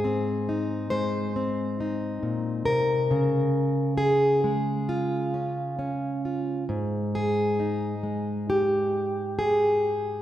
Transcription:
Already playing: G#2 G#3 G#4
0.04 C4
0.49 D#4
0.90 G#3 C5
1.36 C4
1.80 D#4
2.23 A#2
2.65 C3 A#4
3.11 C#3
3.98 G#4
4.44 G#3
4.89 F4
5.34 C#4
5.79 C#4
6.25 F4
6.69 G#2
7.15 G#4
7.60 D#4
8.03 G#3
8.50 G4
9.39 G#4

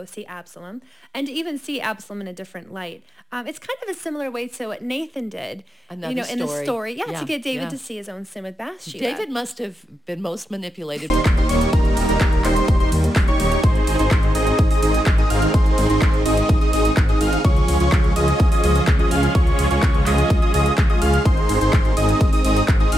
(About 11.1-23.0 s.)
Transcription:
Already playing: D#3 G3 A#3 D#4 G4 C5 C6
11.14 closed hi-hat
11.25 D#1, kick, clap, closed hi-hat, ride
11.37 D#4 G4 C5 C6, closed hi-hat
11.49 D#1 D#4 G4 C#5 C#6, open hi-hat, ride
11.61 closed hi-hat
11.73 D#1 D#4 G4 A#4 A#5, kick, closed hi-hat, ride
11.85 closed hi-hat
11.97 D#1, open hi-hat, ride
12.09 D#1 D#4 G4 A#4 A#5, closed hi-hat
12.21 D#1, kick, clap, closed hi-hat, ride
12.33 D#1, closed hi-hat
12.44 D#1 D#4 G4 C5 C6, clap, open hi-hat, ride
12.56 closed hi-hat
12.68 D#1, kick, closed hi-hat, ride
12.80 D#4 G4 C5 C6, closed hi-hat
12.92 D#2, open hi-hat, ride
13.04 closed hi-hat
13.16 D#1, kick, clap, open hi-hat, ride
13.28 D#4 G4 C#5 C#6, closed hi-hat
13.40 D#1, open hi-hat, ride
13.52 closed hi-hat
13.64 G#1 D#3 G#3 C4 D#4 G#4 C5 C6, kick, closed hi-hat, ride
13.75 closed hi-hat
13.87 G#1, open hi-hat, ride
13.99 G#1 D#4 G#4 C5 C6, closed hi-hat
14.11 G#1, kick, clap, closed hi-hat, ride
14.23 G#1, closed hi-hat
14.35 G#1 D#4 G#4 D#5 D#6, open hi-hat, ride
14.47 closed hi-hat
14.59 G#1, kick, closed hi-hat, ride
14.71 D#4 G#4 D#5 D#6, open hi-hat
14.82 G#1 D#4 G#4 D#5 D#6, open hi-hat, ride
14.94 closed hi-hat
15.06 G#1, kick, clap, closed hi-hat, ride
15.18 D#4 G#4 D#5 D#6, closed hi-hat
15.30 G#1 D#4 G#4 F5 F6, open hi-hat, ride
15.42 closed hi-hat
15.54 G#1 D#4 G#4 C5 C6, kick, closed hi-hat, ride
15.66 closed hi-hat
15.78 G#1, open hi-hat, ride
15.90 G#1 D#4 G#4 C5 C6, closed hi-hat
16.02 G#1, kick, clap, closed hi-hat, ride
16.14 G#1, closed hi-hat
16.25 G#1 D#4 G#4 D#5 D#6, open hi-hat, ride
16.37 closed hi-hat
16.49 G#1, kick, closed hi-hat, ride
16.61 D#4 G#4 D#5 D#6, closed hi-hat
16.73 G#1 D#4 G#4 D#5 D#6, open hi-hat, ride
16.85 closed hi-hat
16.97 G#1, kick, clap, closed hi-hat, ride
17.09 D#4 G#4 D#5 D#6, closed hi-hat
17.21 G#1 D#4 G#4 F5 F6, open hi-hat, ride
17.33 closed hi-hat
17.45 C#2 F3 G#3 C#4 F4 G#4 C#5 C#6, kick, closed hi-hat, ride
17.56 closed hi-hat
17.68 C#2, open hi-hat, ride
17.80 C#2 F4 G#4 C#5 C#6, closed hi-hat
17.92 C#2, kick, clap, closed hi-hat, ride
18.04 C#2, closed hi-hat
18.16 C#2 F4 G#4 D#5 D#6, open hi-hat, ride
18.28 closed hi-hat
18.40 C#2, kick, closed hi-hat, ride
18.52 F4 G#4 D#5 D#6, open hi-hat
18.64 C#2 F4 G#4 D#5 D#6, open hi-hat, ride
18.76 closed hi-hat
18.87 C#2, kick, clap, closed hi-hat, ride
18.99 F4 G#4 D#5 D#6, closed hi-hat
19.11 C#2 F4 G#4 F5 F6, open hi-hat, ride
19.23 closed hi-hat
19.35 C#2 F4 G#4 C#5 C#6, kick, closed hi-hat, ride
19.47 closed hi-hat
19.59 C#2, open hi-hat, ride
19.71 C#2 F4 G#4 C#5 C#6, closed hi-hat
19.83 C#2, kick, clap, closed hi-hat, ride
19.95 C#2, closed hi-hat
20.06 C#2 F4 G#4 D#5 D#6, clap, open hi-hat, ride
20.18 closed hi-hat
20.30 C#2, kick, closed hi-hat, ride
20.42 F4 G#4 D#5 D#6, closed hi-hat
20.54 C#2 F4 G#4 D#5 D#6, open hi-hat, ride
20.66 closed hi-hat
20.78 C#2, kick, clap, closed hi-hat, ride
20.90 F4 G#4 D#5 D#6, closed hi-hat
21.02 C#2 F4 G#4 F5 F6, open hi-hat, ride
21.14 closed hi-hat
21.25 G#1 D#3 C4 D#4 G#4 C5 C6, kick, closed hi-hat, ride
21.37 closed hi-hat
21.49 G#1, open hi-hat, ride
21.61 G#1 D#4 G#4 C5 C6, closed hi-hat
21.73 G#1, kick, clap, closed hi-hat, ride
21.85 G#1, closed hi-hat
21.97 G#1 D#4 G#4 D#5 D#6, open hi-hat, ride
22.09 closed hi-hat
22.21 G#1, kick, closed hi-hat, ride
22.33 D#4 G#4 D#5 D#6, open hi-hat
22.45 G#1 D#4 G#4 D#5 D#6, open hi-hat, ride
22.56 closed hi-hat
22.68 G#1, kick, clap, closed hi-hat, ride
22.80 D#4 G#4 D#5 D#6, closed hi-hat
22.92 G#1 D#4 G#4 F5 F6, open hi-hat, ride

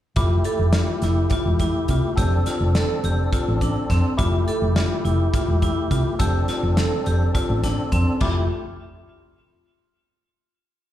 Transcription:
0.16 F1 A3 E4 F4 G4, kick, closed hi-hat
0.44 A4, closed hi-hat
0.59 F1
0.73 F4, snare, closed hi-hat
1.02 F1 E4, snare, closed hi-hat
1.30 F4, kick, closed hi-hat
1.46 E1
1.59 E4, kick, closed hi-hat
1.88 C2 F4, kick, closed hi-hat
2.16 F1 C4 D4 G4 A4, kick, closed hi-hat
2.46 F4, snare, closed hi-hat
2.60 F1
2.75 A4, snare, closed hi-hat
3.04 F1 G4, closed hi-hat
3.33 F4, kick, closed hi-hat
3.48 A1
3.61 D4, kick, closed hi-hat
3.90 F2 C4, kick, snare, closed hi-hat
4.17 F1 A3 E4 F4 G4, kick, closed hi-hat
4.48 A4, closed hi-hat
4.62 F1
4.76 F4, snare, closed hi-hat
5.05 F1 E4, closed hi-hat
5.34 F4, kick, closed hi-hat
5.48 E1
5.62 E4, kick, closed hi-hat
5.91 C2 F4, kick, closed hi-hat
6.19 F1 C4 D4 G4 A4, kick, closed hi-hat
6.48 F4, snare, closed hi-hat
6.63 F1
6.77 A4, snare, closed hi-hat
7.06 F1 G4, closed hi-hat
7.35 F4, kick, closed hi-hat
7.50 A1
7.63 D4, kick, snare, closed hi-hat
7.92 F2 C4, kick, closed hi-hat
8.20 F1 A3 E4 F4 G4, kick, crash

